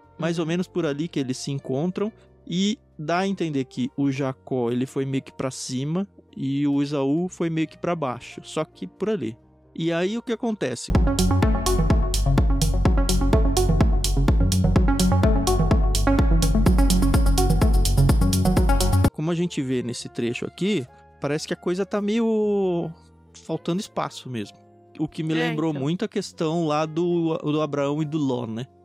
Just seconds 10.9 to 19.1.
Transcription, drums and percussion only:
10.95 kick
11.19 open hi-hat
11.43 kick
11.66 open hi-hat
11.79 low conga
11.90 kick
12.14 open hi-hat
12.38 kick
12.62 open hi-hat, low conga
12.85 kick
13.09 open hi-hat
13.33 kick
13.57 open hi-hat
13.69 low conga
13.81 kick
14.04 open hi-hat
14.28 kick
14.40 low conga
14.52 open hi-hat
14.64 low conga
14.76 kick
15.00 open hi-hat
15.23 kick
15.47 open hi-hat
15.59 low conga
15.71 kick
15.95 open hi-hat
16.19 kick
16.42 open hi-hat, low conga
16.66 kick, shaker
16.78 shaker
16.90 open hi-hat, shaker
17.02 shaker
17.14 kick, shaker
17.26 shaker
17.38 open hi-hat, shaker
17.50 low conga, shaker
17.61 kick, shaker
17.74 shaker
17.85 open hi-hat, shaker
17.97 shaker
18.09 kick, shaker
18.21 low conga, shaker
18.33 open hi-hat, shaker
18.45 low conga, shaker
18.57 kick, shaker
18.69 shaker
18.81 open hi-hat, shaker
18.93 shaker
19.04 kick, shaker

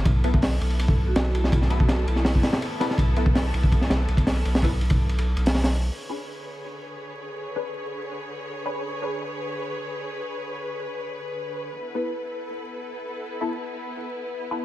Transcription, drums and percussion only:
0.05 kick, ride
0.24 ride
0.34 kick
0.42 snare, open hi-hat
0.61 ride
0.70 ride
0.79 ride
0.88 kick
1.16 snare, ride
1.35 ride
1.44 snare
1.52 kick, ride
1.62 snare
1.70 ride
1.80 kick
1.89 snare, ride
2.08 ride
2.16 snare
2.25 snare, open hi-hat
2.35 kick
2.43 snare, open hi-hat
2.53 snare
2.62 ride
2.81 snare, ride
2.91 snare
2.98 kick, ride
3.16 ride
3.26 kick
3.35 snare, open hi-hat
3.54 ride
3.63 kick
3.72 kick, ride
3.81 snare
3.90 snare, ride
4.08 ride
4.17 kick, ride
4.27 snare, open hi-hat
4.45 ride
4.55 snare, open hi-hat
4.62 kick, ride
4.81 ride
4.90 kick, ride
5.09 ride
5.18 ride
5.37 ride
5.46 snare, open hi-hat
5.54 snare, open hi-hat
5.64 snare, open hi-hat

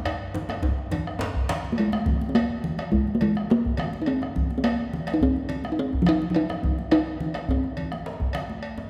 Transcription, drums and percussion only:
0.05 bombo rim, cowbell, djembe tone
0.21 bombo rim
0.34 djembe slap, djembe tone, high conga, low conga
0.49 bombo rim, cowbell, djembe slap, djembe tone, high conga
0.62 bombo rim, bombo low, djembe slap, djembe tone, high conga, djembe bass
0.77 bombo rim, djembe slap, high conga
0.91 cowbell, djembe tone, high conga, low conga
1.06 bombo rim, djembe slap
1.19 djembe slap, djembe tone
1.21 djembe slap
1.34 bombo rim, bombo low, djembe slap, djembe bass
1.48 bombo rim, cowbell, djembe slap, low conga
1.65 low conga
1.77 cowbell, djembe slap, high conga
1.92 bombo rim, djembe slap, djembe tone, high conga
2.06 bombo low, djembe bass, low conga
2.21 bombo rim, djembe slap, high conga
2.35 bombo rim, cowbell, djembe slap
2.49 djembe tone
2.64 low conga
2.78 bombo rim, cowbell, djembe slap, high conga
2.92 bombo rim, bombo low, djembe bass
3.07 djembe tone, high conga
3.21 cowbell, low conga
3.35 bombo rim, high conga
3.50 djembe slap
3.65 bombo low, djembe tone, djembe bass
3.77 bombo rim, cowbell, high conga, low conga
3.93 high conga
4.06 cowbell
4.22 bombo rim, djembe slap, djembe tone
4.36 bombo low, low conga, djembe bass
4.51 bombo rim, djembe slap, high conga
4.64 bombo rim, cowbell, djembe slap
4.79 djembe tone
4.93 low conga
5.07 bombo rim, cowbell, djembe slap, high conga
5.21 bombo rim, bombo low, djembe bass
5.36 high conga, djembe tone
5.49 cowbell, low conga
5.64 bombo rim, high conga
5.93 bombo low, djembe tone, djembe bass
6.06 bombo rim, cowbell, high conga, low conga
6.22 high conga
6.34 cowbell
6.49 bombo rim, djembe slap, djembe tone
6.63 bombo low, djembe bass, low conga
6.78 bombo rim, djembe slap, high conga
6.91 bombo rim, cowbell, djembe slap
7.07 djembe tone
7.20 low conga
7.34 bombo rim, cowbell, djembe slap, high conga
7.49 bombo rim, bombo low, djembe bass
7.64 djembe tone, high conga
7.77 cowbell, low conga
7.92 bombo rim, high conga
8.06 djembe slap
8.20 bombo low, djembe tone, djembe bass
8.33 bombo rim, cowbell, high conga, low conga
8.50 high conga
8.63 cowbell
8.78 djembe slap, djembe tone

